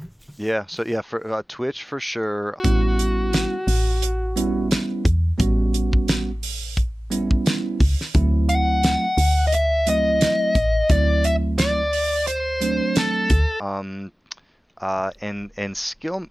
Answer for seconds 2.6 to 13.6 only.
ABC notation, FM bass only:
X:1
M:4/4
L:1/16
Q:"Swing 16ths" 1/4=87
K:D
V:1 name="FM bass" clef=bass
A,,,6 A,,,8 E,,2 | A,,,12- A,,,2 C,, z | D,,6 D,,8 A,,,2 | D,,12- D,,2 D,, z |]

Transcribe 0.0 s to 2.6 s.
yeah. So yeah, for uh, Twitch for sure.